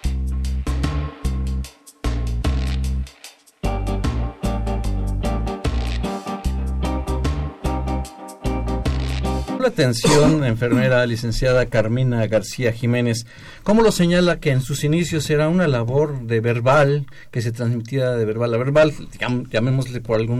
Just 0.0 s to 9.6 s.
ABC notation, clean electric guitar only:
X:1
M:4/4
L:1/16
Q:"Swing 16ths" 1/4=75
K:Gm
V:1 name="Clean electric guitar"
z16 | z2 [G,B,DG] [G,B,DG] z2 [G,B,DG] [G,B,DG] z2 [G,B,DG] [G,B,DG] z2 [G,B,DG] [G,B,DG] | z2 [G,CEG] [G,CEG] z2 [G,CEG] [G,CEG] z2 [G,CEG] [G,CEG] z2 [G,CEG] [G,CEG] |]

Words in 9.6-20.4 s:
la atención, enfermera licenciada Carmina García Jiménez, cómo lo señala que en sus inicios era una labor de verbal, que se transmitía de verbal a verbal, llamémosle por algún